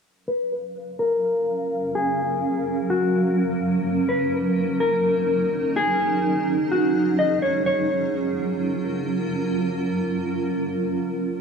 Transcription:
0.05 ambient pad F#3 C#4 A#4 F5
0.28 clean electric guitar B4
0.99 clean electric guitar A#4
1.95 clean electric guitar G#4
2.90 clean electric guitar F#4
3.85 ambient pad D#4
4.09 clean electric guitar B4
4.80 clean electric guitar A#4
5.76 ambient pad G#4, clean electric guitar G#4
6.72 clean electric guitar F#4
7.19 clean electric guitar D#5
7.42 clean electric guitar C#5
7.66 ambient pad F#3 C#4 F4 A#4, clean electric guitar C#5

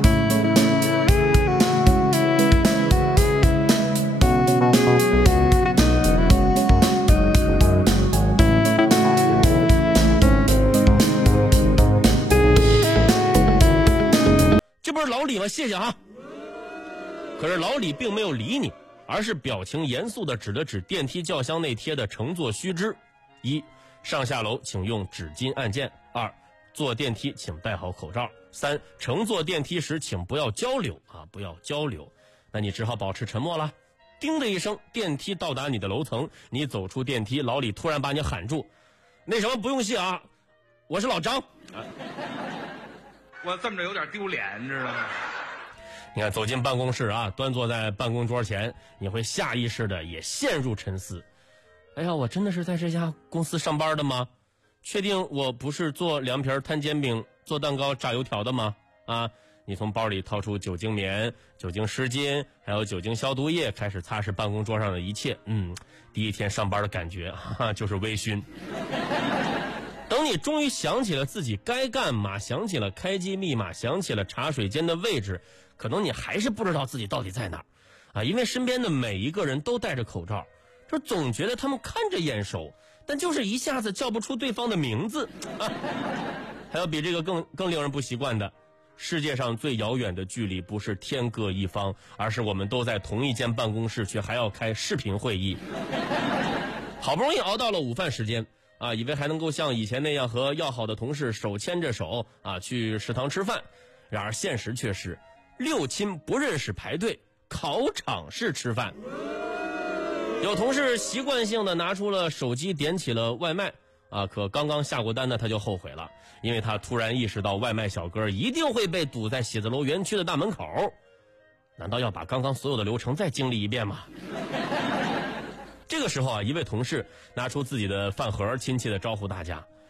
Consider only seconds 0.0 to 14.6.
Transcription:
Already playing: string machine C#3
0.03 fm electric piano A2 A3 C#4 E4 C#5, string machine E3 A3 E4, alto saxophone E4, kick, closed hi-hat
0.29 fm electric piano A3 C#4 E4 C#5, closed hi-hat
0.44 alto saxophone E4
0.55 fm electric piano A3 C#4 E4 C#5, snare, closed hi-hat
0.82 closed hi-hat
1.08 alto saxophone G#4, kick, closed hi-hat
1.34 kick, closed hi-hat
1.48 alto saxophone F#4
1.60 alto saxophone F#4, snare, closed hi-hat
1.86 fm electric piano C#3 G#3 C#4 E4 C#5, string machine E3 G#3, kick, closed hi-hat
2.13 alto saxophone E4, closed hi-hat
2.38 fm electric piano G#3 C#4 E4 B4, closed hi-hat
2.52 kick, closed hi-hat
2.64 fm electric piano G#3 C#4 E4 C5, alto saxophone E4, snare, closed hi-hat
2.72 fm electric piano C#5
2.91 alto saxophone F#4, kick, closed hi-hat
3.17 alto saxophone G#4, kick, closed hi-hat
3.43 alto saxophone E4, kick, closed hi-hat
3.69 snare, closed hi-hat
3.95 closed hi-hat
4.21 analog synth bass B1, fm electric piano B2 B3 C#4 F#4 C#5, string machine F#3 B3 F#4, alto saxophone F#4, kick, closed hi-hat
4.47 fm electric piano B3 C#4 F#4 C#5, closed hi-hat
4.61 analog synth bass B2, alto saxophone F#4
4.73 fm electric piano B3 C#4 F#4 C#5, alto saxophone G#4, snare, closed hi-hat
4.87 analog synth bass B2
5.00 closed hi-hat
5.13 analog synth bass B1
5.26 analog synth bass C#2, alto saxophone F#4, kick, closed hi-hat
5.52 kick, closed hi-hat
5.65 alto saxophone F#4
5.77 analog synth bass B1, alto saxophone D#4, snare, closed hi-hat
6.04 analog synth bass E1, closed hi-hat
6.18 alto saxophone E4
6.29 analog synth bass F#1, string machine F#3 G#3, fm electric piano G#3 C#4 F#4 C#5, alto saxophone F#4, kick, closed hi-hat
6.56 fm electric piano G#3 C#4 F#4 C#5, closed hi-hat
6.69 analog synth bass F#2, kick
6.82 fm electric piano G#3 C#4 F#4 C#5, snare, closed hi-hat
7.08 analog synth bass F#1, alto saxophone D#4, kick, closed hi-hat
7.35 kick, closed hi-hat
7.48 analog synth bass F#1
7.61 analog synth bass F#2, kick, closed hi-hat
7.87 analog synth bass F#1, fm electric piano F#5, snare, closed hi-hat
8.13 analog synth bass G#1, fm electric piano G#5, closed hi-hat
8.38 analog synth bass A1, fm electric piano A2 A3 C#4 E4 C#5, string machine C#3 E3 A3 E4, alto saxophone E4, kick, closed hi-hat
8.65 fm electric piano A3 C#4 E4 C#5, closed hi-hat
8.78 analog synth bass A2, alto saxophone E4
8.91 analog synth bass A2, fm electric piano A3 C#4 E4 A4, alto saxophone F#4, snare, closed hi-hat
9.04 analog synth bass A2
9.17 closed hi-hat
9.30 analog synth bass A1
9.43 analog synth bass B1, alto saxophone E4, kick, closed hi-hat
9.69 kick, closed hi-hat
9.95 analog synth bass A1, snare, closed hi-hat
10.21 analog synth bass G#1, fm electric piano G#2 G#3 C4 D#4 C5, string machine C3 D#3 G#3 D#4, alto saxophone C#4, kick, closed hi-hat
10.48 analog synth bass G#1, alto saxophone C4, closed hi-hat
10.73 fm electric piano G#3 C4 D#4 D#5, closed hi-hat
10.87 analog synth bass G#2, kick
10.99 fm electric piano G#3 C4 D#4 C5, snare, closed hi-hat
11.26 analog synth bass G#2, kick, closed hi-hat
11.52 kick, closed hi-hat
11.65 analog synth bass G#1
11.78 analog synth bass G#2, fm electric piano D#5, kick, closed hi-hat
12.04 analog synth bass G#1, fm electric piano F#5, snare, closed hi-hat
12.30 analog synth bass C2, alto saxophone G#4, fm electric piano G#5, closed hi-hat
12.44 analog synth bass B1
12.56 fm electric piano A2 C#4 E4 G#4 A4, string machine C#3 C#4, clean electric guitar A3, kick, crash
12.82 alto saxophone E4, muted clean electric guitar stroke, closed hi-hat
12.96 analog synth bass A1, clean electric guitar G#3
13.09 alto saxophone F#4, muted clean electric guitar stroke, snare, closed hi-hat
13.34 analog synth bass F#1, fm electric piano G#3 C#4 E4 F#4, clean electric guitar B3, closed hi-hat
13.48 clean electric guitar A3
13.61 analog synth bass G#1, alto saxophone E4, muted clean electric guitar stroke, kick, closed hi-hat
13.87 clean electric guitar A3, kick, closed hi-hat
14.00 clean electric guitar G#3
14.13 alto saxophone D#4, snare, closed hi-hat
14.26 analog synth bass F#1, clean electric guitar G#3
14.39 analog synth bass E1, muted clean electric guitar stroke, closed hi-hat
14.51 analog synth bass F#1, fm electric piano G#3 C#4 E4 A4, clean electric guitar A3

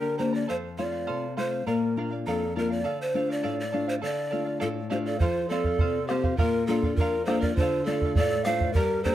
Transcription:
Already playing: nylon-string guitar D3, charango G4 A#4 D5 G5 A#5, pan flute A#4
0.18 nylon-string guitar A#3 D4 G4, charango A#4 D5 G5 A#5, pan flute C5
0.33 charango A#4 D5 A#5, pan flute D5
0.48 nylon-string guitar F2, charango A4 C5 F5, pan flute C5
0.77 nylon-string guitar A3 C4 F4, charango A4 C5 F5, pan flute D5
0.92 charango C5 F5
1.07 nylon-string guitar C3, charango A4 C5 F5
1.37 nylon-string guitar A3 C4 F4, charango A4 C5 F5, pan flute C5
1.51 charango C5 F5
1.66 nylon-string guitar A#2, charango A#4 D5 F5, pan flute A#4
1.97 nylon-string guitar A#3 D4 F4, charango A#4 D5 F5
2.11 charango D5 F5
2.26 nylon-string guitar F2, pan flute A4, charango A#4 D5 F5
2.55 nylon-string guitar A#3 D4 F4, charango A#4 D5 F5, pan flute A#4
2.70 charango D5 F5, pan flute D5
2.84 nylon-string guitar D3, charango A4 D5 F5
3.02 pan flute C5
3.14 nylon-string guitar A3 D4 F4, charango A4 D5 F5
3.29 charango D5 F5, pan flute D5
3.43 nylon-string guitar A2, charango A4 D5 F5
3.60 pan flute D5
3.72 nylon-string guitar A3 D4 F4, charango A4 D5 F5
3.88 pan flute C5, charango D5 F5
4.02 nylon-string guitar D3, charango A4 D5 F5, pan flute D5
4.31 nylon-string guitar A3 D4 F4, charango A4 D5 F5
4.45 charango D5 F5
4.60 nylon-string guitar A2, pan flute F4 A4, charango A4 D5 F5
4.90 nylon-string guitar A3 D4 F4, pan flute G4 C5, charango A4 D5 F5
5.06 pan flute A4 D5, charango D5 F5
5.20 nylon-string guitar F3, pan flute F4 C5, charango A4 C5 F5, bombo low
5.48 nylon-string guitar C4 F4 A4, pan flute A4 D5, charango A4 C5
5.52 charango F5
5.64 charango C5 F5, bombo low
5.79 nylon-string guitar C3, charango A4 C5 F5, bombo low
6.07 nylon-string guitar C4 F4, pan flute G4 C5, charango A4 C5 F5, bombo rim
6.11 nylon-string guitar A4
6.24 charango C5 F5, bombo low
6.37 nylon-string guitar A#2, pan flute F4 A#4, charango A#4 D5 F5, bombo low
6.66 nylon-string guitar A#3 D4 F4, pan flute F4 A4, charango A#4 D5
6.70 charango F5
6.83 charango D5 F5, bombo low
6.96 nylon-string guitar F2, pan flute F4 A#4, bombo low
7.00 charango A#4 D5 F5
7.25 nylon-string guitar A#3 D4 F4, pan flute A4 C5, bombo rim
7.30 charango A#4 D5 F5
7.39 pan flute A#4 D5, bombo low
7.44 charango D5 F5
7.53 nylon-string guitar D3, pan flute F4 C5, bombo low
7.60 charango A4 D5 F5
7.84 nylon-string guitar A3 D4 F4, pan flute A4 D5
7.90 charango A4 D5 F5
8.02 charango F5, bombo low
8.06 charango D5
8.15 nylon-string guitar A2, pan flute A4 D5, bombo low
8.19 charango A4 D5 F5
8.45 nylon-string guitar A3 D4 F4, charango A4 D5, pan flute C5 F5, bombo rim
8.49 charango F5
8.61 charango D5 F5, bombo low
8.73 nylon-string guitar G2, pan flute G4 A#4, charango G4 A#4 D5 G5 A#5, bombo low
9.03 nylon-string guitar A#3 D4 G4, pan flute A4 C5, charango A#4 D5 G5 A#5, bombo low

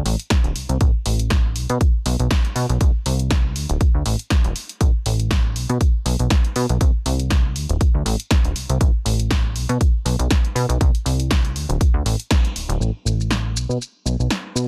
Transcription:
0.05 analog synth bass A1, open hi-hat
0.20 closed hi-hat
0.30 kick, snare, closed hi-hat
0.44 analog synth bass D1, closed hi-hat
0.55 analog synth bass C2, open hi-hat
0.69 analog synth bass C2, closed hi-hat
0.81 kick, closed hi-hat
1.06 analog synth bass A1, open hi-hat
1.19 closed hi-hat
1.30 kick, snare, closed hi-hat
1.56 analog synth bass B1, open hi-hat
1.70 analog synth bass B2, closed hi-hat
1.81 kick, closed hi-hat
2.06 analog synth bass B1, open hi-hat
2.19 analog synth bass B1, closed hi-hat
2.31 kick, snare, closed hi-hat
2.45 closed hi-hat
2.55 analog synth bass B2, open hi-hat
2.69 analog synth bass B1, closed hi-hat
2.81 kick, closed hi-hat
3.06 analog synth bass C2, open hi-hat
3.19 closed hi-hat
3.31 kick, snare, closed hi-hat
3.56 analog synth bass D2, open hi-hat
3.69 analog synth bass D1, closed hi-hat
3.81 kick, closed hi-hat
3.95 analog synth bass D2
4.06 analog synth bass A1, open hi-hat
4.19 closed hi-hat
4.30 kick, snare, closed hi-hat
4.44 analog synth bass D1, closed hi-hat
4.56 open hi-hat
4.69 closed hi-hat
4.81 analog synth bass A1, kick, closed hi-hat
5.06 analog synth bass A1, open hi-hat
5.20 closed hi-hat
5.31 kick, snare, closed hi-hat
5.55 analog synth bass B1, open hi-hat
5.69 analog synth bass B2, closed hi-hat
5.81 kick, closed hi-hat
6.06 analog synth bass B1, open hi-hat
6.19 analog synth bass B1, closed hi-hat
6.30 kick, snare, closed hi-hat
6.45 closed hi-hat
6.56 analog synth bass B2, open hi-hat
6.69 analog synth bass B1, closed hi-hat
6.81 analog synth bass C2, kick, closed hi-hat
7.06 analog synth bass C2, open hi-hat
7.20 closed hi-hat
7.30 kick, snare, closed hi-hat
7.56 analog synth bass D2, open hi-hat
7.69 analog synth bass D1, closed hi-hat
7.81 kick, closed hi-hat
7.94 analog synth bass D2
8.06 analog synth bass A1, open hi-hat
8.20 closed hi-hat
8.31 kick, snare, closed hi-hat
8.44 analog synth bass D1, closed hi-hat
8.56 analog synth bass C2, open hi-hat
8.69 analog synth bass C2, closed hi-hat
8.81 analog synth bass A1, kick, closed hi-hat
9.05 analog synth bass A1, open hi-hat
9.20 closed hi-hat
9.31 kick, snare, closed hi-hat
9.56 analog synth bass B1, open hi-hat
9.69 analog synth bass B2, closed hi-hat
9.81 kick, closed hi-hat
10.05 analog synth bass B1, open hi-hat
10.19 analog synth bass B1, closed hi-hat
10.30 kick, snare, closed hi-hat
10.45 closed hi-hat
10.55 analog synth bass B2, open hi-hat
10.69 analog synth bass B1, closed hi-hat
10.81 analog synth bass C2, kick, closed hi-hat
10.95 closed hi-hat
11.06 analog synth bass C2, open hi-hat
11.20 closed hi-hat
11.31 kick, snare, closed hi-hat
11.45 closed hi-hat
11.55 analog synth bass D2, open hi-hat
11.69 analog synth bass D1, closed hi-hat
11.81 kick, closed hi-hat
11.94 analog synth bass D2
12.05 analog synth bass A1, open hi-hat
12.20 closed hi-hat
12.31 kick, snare, closed hi-hat
12.45 closed hi-hat
12.55 analog synth bass D1, open hi-hat
12.69 analog synth bass D1, closed hi-hat
12.80 analog synth bass A1, shaker
13.05 analog synth bass A1, shaker
13.20 shaker
13.31 snare, shaker
13.55 analog synth bass B1, shaker
13.69 analog synth bass B2, shaker
13.82 shaker
14.05 analog synth bass B1, shaker
14.19 analog synth bass B1, shaker
14.30 snare, shaker
14.55 analog synth bass B2, shaker

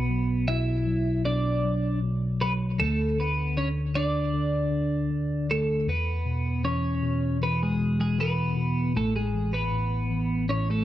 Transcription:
Already playing: tine electric piano B1 B2, clean electric guitar B3 B4
0.10 tine electric piano F#3
0.48 tine electric piano B2, clean electric guitar E4 E5
0.86 tine electric piano F#3
1.25 tine electric piano B2, clean electric guitar D4 D5
1.65 tine electric piano F#3
2.02 tine electric piano B2
2.41 tine electric piano F#3, clean electric guitar B3 B4
2.78 tine electric piano D2 D3, clean electric guitar A3 A4
3.17 tine electric piano D3, clean electric guitar B3 B4
3.56 tine electric piano D3, clean electric guitar C#4 C#5
3.94 tine electric piano D3, clean electric guitar D4 D5
4.33 tine electric piano D3
4.71 tine electric piano D3
5.11 tine electric piano D3
5.49 tine electric piano D3, clean electric guitar A3 A4
5.87 tine electric piano E2, clean electric guitar B3 B4
6.26 tine electric piano B2
6.64 tine electric piano E3, clean electric guitar C#4 C#5
7.03 tine electric piano B2
7.41 tine electric piano E3, clean electric guitar B3 B4
7.63 clean electric guitar G#3 G#4
7.79 tine electric piano B2
8.00 clean electric guitar G#3 G#4
8.18 tine electric piano E3, clean electric guitar B3 B4
8.57 tine electric piano B2
8.95 tine electric piano A1 A2, clean electric guitar A3 A4
9.16 clean electric guitar G#3 G#4
9.34 tine electric piano E3
9.53 clean electric guitar B3 B4
9.72 tine electric piano A2
10.11 tine electric piano E3
10.49 tine electric piano A2, clean electric guitar C#4 C#5
10.70 clean electric guitar A3 A4

